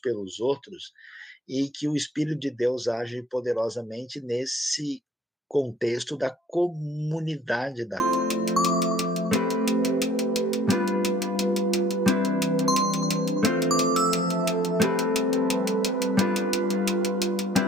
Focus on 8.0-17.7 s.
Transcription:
Already playing: F3 A3 C4 F4 E5 C6
8.00 C5
8.13 closed hi-hat
8.30 closed hi-hat
8.47 closed hi-hat
8.56 D6
8.65 closed hi-hat
8.82 closed hi-hat
8.99 closed hi-hat
9.16 closed hi-hat
9.31 A3 C4 G4 B4, closed hi-hat
9.50 closed hi-hat
9.68 closed hi-hat
9.85 closed hi-hat
10.02 closed hi-hat
10.19 closed hi-hat
10.36 closed hi-hat
10.53 closed hi-hat
10.69 G3 B3 D4 F4 B4, closed hi-hat
10.88 closed hi-hat
11.05 closed hi-hat
11.22 closed hi-hat
11.39 closed hi-hat
11.56 closed hi-hat
11.73 closed hi-hat
11.91 closed hi-hat
12.06 E3 G3 C4 D4 E4 B4, closed hi-hat
12.25 closed hi-hat
12.42 closed hi-hat
12.59 closed hi-hat
12.68 C6
12.76 closed hi-hat
12.94 closed hi-hat
13.10 closed hi-hat
13.28 closed hi-hat
13.43 F3 A3 C4 E4 F4 A4 C5 E5, closed hi-hat
13.62 closed hi-hat
13.71 D6
13.79 closed hi-hat
13.96 E6, closed hi-hat
14.13 closed hi-hat
14.30 closed hi-hat
14.47 closed hi-hat
14.65 closed hi-hat
14.80 G3 A3 C4 G4 B4, closed hi-hat
14.99 closed hi-hat
15.16 closed hi-hat
15.33 closed hi-hat
15.50 closed hi-hat
15.67 closed hi-hat
15.85 closed hi-hat
16.02 closed hi-hat
16.17 G3 B3 D4 F4 B4, closed hi-hat
16.36 closed hi-hat
16.53 closed hi-hat
16.70 closed hi-hat
16.87 closed hi-hat
17.05 closed hi-hat
17.22 closed hi-hat
17.39 closed hi-hat
17.55 G3 C4 D4 E4 B4 C5 D5 B5, closed hi-hat, riser

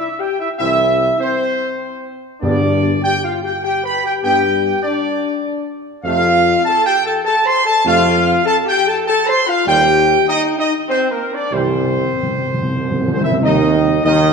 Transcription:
Already playing: E5
0.19 G4 G5
0.39 E4 E5
0.59 C2 E3 C4 E4 E5
1.19 C4 C5
2.41 G2 G3 B3 D4 D5
3.01 G4 G5
3.23 F4 F5
3.42 G4 G5
3.63 G4 G5
3.84 B4 B5
4.04 G4 G5
4.23 G2 G3 B3 G4 G5
4.83 D4 D5
6.03 F2 C3 A3 F4 F5
6.65 A4 A5
6.85 G4 G5
7.05 A4 A5
7.25 A4 A5
7.45 C5 C6
7.65 A4 A5
7.84 F2 C3 A3 F4 F5
8.46 A4 A5
8.66 G4 G5
8.87 A4 A5
9.07 A4 A5
9.26 C5 C6
9.47 F4 F5
9.66 D#2 D#3 G3 G4 G5
10.28 D#4 D#5
10.58 D#4 D#5
10.89 C4 C5
11.11 A#3 A#4
11.32 D4 D5
11.51 C2 C3 E3 G3 C4 C5
11.59 C3
11.67 C3
11.75 C3
11.84 C3
11.91 C3
11.99 C3
12.07 C3
12.15 C3
12.23 C3
12.30 C3
12.38 C3
12.46 C3
12.54 C3
12.61 C3
12.69 C3
12.76 C3
12.84 C3
12.92 C3
13.00 C3
13.08 C3 C4
13.12 C3 C5
13.21 C3 E4 E5
13.32 C3
13.41 D#2 D#3 D#4 D#5
14.04 D#2 D#3 D#4 D#5

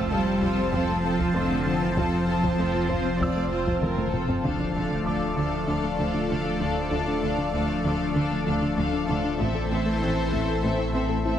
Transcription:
Already playing: F1 F3 A3 C4 F4 C5 D5 F5 A5 D6 E6 F6
0.11 F2 G3 A3 C4 F4 A4 A5
0.27 C4
0.42 F3 C4 F4 A4 A5, taiko
0.57 C4
0.73 F2 F3 C4 F4 A4 A5, taiko
0.89 A3
1.04 C4 F4 A4 A5
1.19 F3, taiko
1.35 F2 D3 A3 C4 F4 A4 A5 C6
1.51 A3
1.66 F3 C4 F4 A4 A5
1.82 E3 C4
1.96 F2 F3 C4 F4 A4 A5, taiko
2.27 C4 F4 A4 A5
2.43 F3, taiko
2.59 F2 A3 C4 F4 A4
2.74 C4
2.89 F3 C4 F4 C5, taiko
3.05 C4
3.20 F2 F3 C4 F4 D5 E6, taiko
3.36 A3
3.51 C4 F4 C5
3.67 F3, taiko
3.82 F2 A3 C4 F4 A#4, taiko mid
3.98 A3, taiko mid
4.13 F3 C4 F4 A4, taiko low-mid
4.28 C4, taiko low
4.44 D1 D2 D3 F3 A3 D4 A4 D5 F5, taiko, impact
4.60 D4
4.75 D2 D3 D4 A4 F5
4.90 D3
5.05 D2 D3 D4 A4 F5 D6
5.36 D2 D3 D4 A4 F5
5.67 D2 D3 D4 A4 F5
5.83 A3
5.98 D2 D3 F3 D4 A4 F5
6.14 D3
6.29 D2 D3 A3 D4 A4 F5
6.45 D4
6.60 D2 D3 D4 A4 F5
6.76 D4
6.91 D2 D3 D4 A4 F5
7.07 D4
7.22 D2 D3 D4 A4 F5
7.38 D3
7.53 D2 D3 D4 A4 F5
7.84 D2 D3 D4 A4 F5
8.15 D2 D3 D4 A4 F5
8.31 A3
8.46 D2 D3 F3 D4 A4 F5
8.62 D3
8.77 D2 D3 A3 D4 A4 F5
8.93 D4
9.08 D2 D3 D4 A4 F5
9.24 D4
9.39 A1 A2 E3 A3 C4 A4 C5 E5, taiko
9.55 A4
9.70 A1 A2 C4 A4 E5
9.86 A3
10.01 A1 A2 C4 A4 E5
10.32 A1 A2 A3 C4 A4 E5, taiko
10.62 A1 A2 A3 C4 A4 E5
10.78 E4
10.94 A1 A2 C4 A4 E5
11.09 A3
11.24 A1 A2 C4 E4 A4 E5

